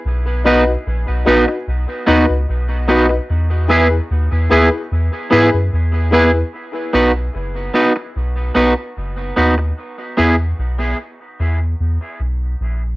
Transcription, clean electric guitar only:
X:1
M:4/4
L:1/8
Q:1/4=74
K:B
V:1 name="Clean electric guitar"
z [B,DFB] z [B,DFB] z [B,DFB] z [B,DFB] | z [B,EGB] z [B,EGB] z [B,EGB] z [B,EGB] | z [B,DFB] z [B,DFB] z [B,DFB] z [B,DFB] | z [B,EGB] z6 |]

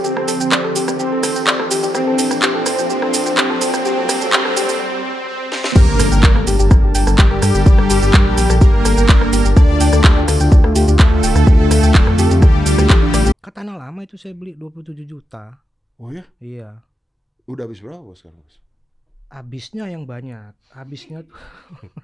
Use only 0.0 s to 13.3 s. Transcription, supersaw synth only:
X:1
M:4/4
L:1/8
Q:1/4=126
K:Gm
V:1 name="Supersaw synth"
C3 z C3 z | C2 C2 C2 C2 | C C C C C C C C | B,3 z3 G,2- |
G,4 B,4 | D3 z3 A,2- | A,4 G,4 |]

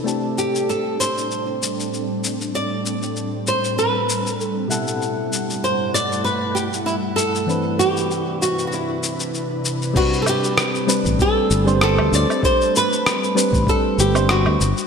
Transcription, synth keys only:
X:1
M:4/4
L:1/16
Q:"Swing 16ths" 1/4=97
K:Ador
V:1 name="Synth keys"
[A,CDGA]16- | [A,CDGA]12- [A,CDGA]2 [B,,G,EAf]2- | [B,,G,EAf]16 | [E,CDB]16 |
[G,CDB]6 [G,CDB] z4 [G,CDc] z4 | [G,CDA]6 [G,CDB] z4 [G,CDc] z4 |]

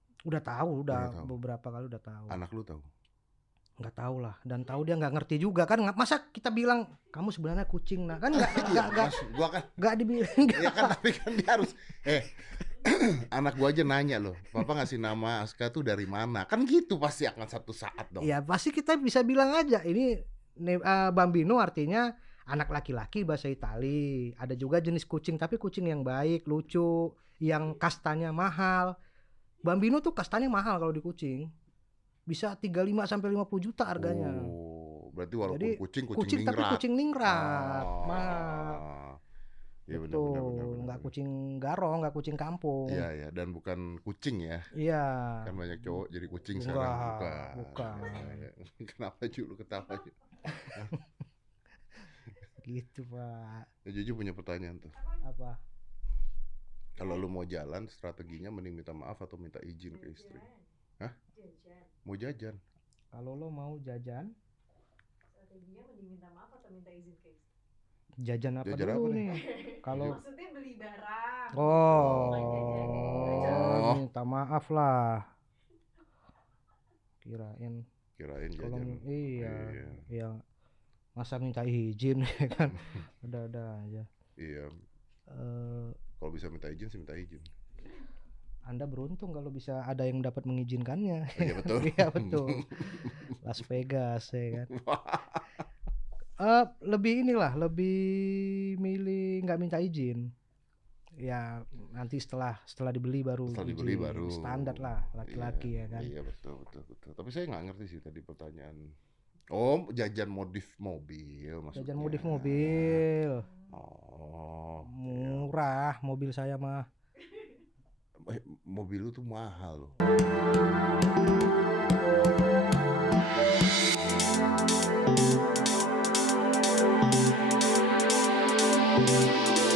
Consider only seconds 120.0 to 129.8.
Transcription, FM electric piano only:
X:1
M:4/4
L:1/16
Q:"Swing 16ths" 1/4=123
K:Am
V:1 name="FM electric piano"
z8 z [F,A,EG] [F,A,EG] z4 z | z8 z [F,A,EG] z6 | z8 z [C,A,B,G] [C,A,B,G] z4 z | z8 z [C,A,B,G] [C,A,B,G] z4 z |
z8 z [C,A,B,G] [C,A,B,G] z4 z |]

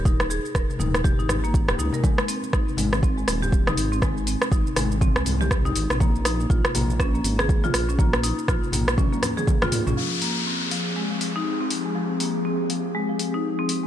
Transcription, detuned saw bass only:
X:1
M:4/4
L:1/16
Q:"Swing 16ths" 1/4=121
K:Fm
V:1 name="Detuned saw bass" clef=bass
E,,,3 z E,,, z E,,,3 A,,, A,,,3 E,,, D,, z | z4 A,,, z A,,,4 E,,,4 A,,,2- | A,,,3 z A,,, z A,,,3 C,, C,,4 A,,, B,,,- | B,,,4 B,,, z B,,,4 A,,,4 B,,,2- |
B,,,3 z B,,, z B,,,3 z4 z B,, B,,, | z16 | z16 |]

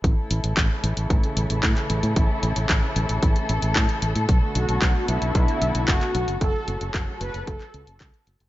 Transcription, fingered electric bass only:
X:1
M:4/4
L:1/16
Q:1/4=113
K:A
V:1 name="Fingered electric bass" clef=bass
A,,, z A,,, A,,, A,,, z A,,, A,,, A,,, z A,,, A,,, A,, z A,,, A,, | A,,, z A,,, A,,, A,,, z A,,, A,,, A,,, z A,,, A,,, A,, z A,,, A,, | B,,, z B,,, B,,, B,,, z B,,, B,,, B,,, z B,,, B,,, F,,, z B,,, F,,, | F,,, z F,,, F,,, F,,, z F,,, F,,, F,,, z C,, F,,, C,, z F,,, F,,, |]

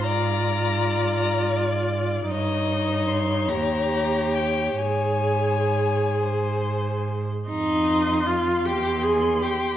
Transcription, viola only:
X:1
M:6/8
L:1/16
Q:3/8=51
K:Ab
V:1 name="Viola"
F12 | E6 G6 | A8- A3 z | [K:Fm] E4 F2 G2 A2 G2 |]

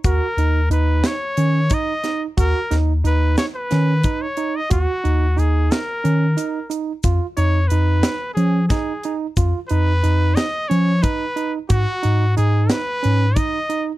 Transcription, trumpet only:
X:1
M:7/8
L:1/16
Q:1/4=90
K:D#m
V:1 name="Trumpet"
A4 B2 c4 d3 z | A2 z2 B2 c B4 c2 d | F4 G2 A6 z2 | z2 c2 B4 G2 G3 z |
z2 B4 d2 c2 B3 z | F4 G2 B4 d3 z |]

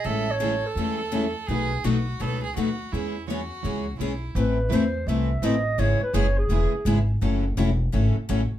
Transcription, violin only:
X:1
M:4/4
L:1/8
Q:"Swing" 1/4=168
K:Alyd
V:1 name="Violin"
A2 A6 | G2 F2 A G F2 | E2 F4 E2 | z8 |
z8 | z8 |]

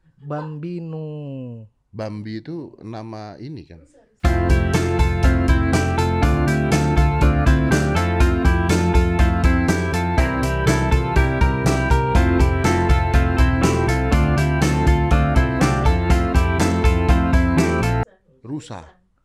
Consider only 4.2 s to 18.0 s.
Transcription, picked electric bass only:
X:1
M:4/4
L:1/8
Q:1/4=122
K:F
V:1 name="Picked electric bass" clef=bass
F,,, F,,, F,,, F,,, F,,, F,,, F,,, F,,, | D,, D,, D,, D,, D,, D,, D,, F,,- | F,, F,, F,, F,, F,, F,, F,, F,, | C,, C,, C,, C,, C,, C,, C,, C,, |
F,,, F,,, F,,, F,,, F,,, E,,, E,,, C,, | D,, D,, D,, D,, D,, C,, C,, F,,- | F,, F,, F,, F,, F,, F,, E,, B,,, |]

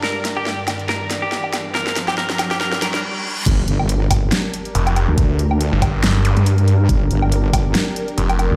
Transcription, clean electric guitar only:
X:1
M:4/4
L:1/16
Q:"Swing 16ths" 1/4=140
K:Gm
V:1 name="Clean electric guitar"
B2 z G2 z3 B2 z G2 z3 | B2 z G B2 z G B2 B2 z4 | z16 | z16 |
z16 |]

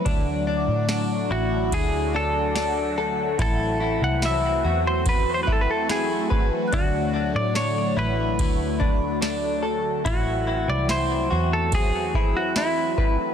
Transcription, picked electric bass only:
X:1
M:4/4
L:1/16
Q:1/4=72
K:Dlyd
V:1 name="Picked electric bass" clef=bass
D,,3 A,,3 A,,,2 D,,8 | A,,,3 =C,,3 E,,8- E,,2 | D,,3 A,,3 A,,,2 D,,8 | A,,,3 =C,,3 E,,8- E,,2 |]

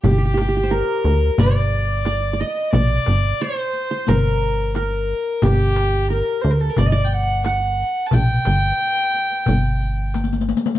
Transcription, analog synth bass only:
X:1
M:4/4
L:1/8
Q:1/4=89
K:none
V:1 name="Analog synth bass" clef=bass
G,,,3 D,, G,,,4 | _B,,, G,,, z2 G,,,4 | G,,,3 D,, G,,,4 | _B,,, G,,, z2 G,,,4 |]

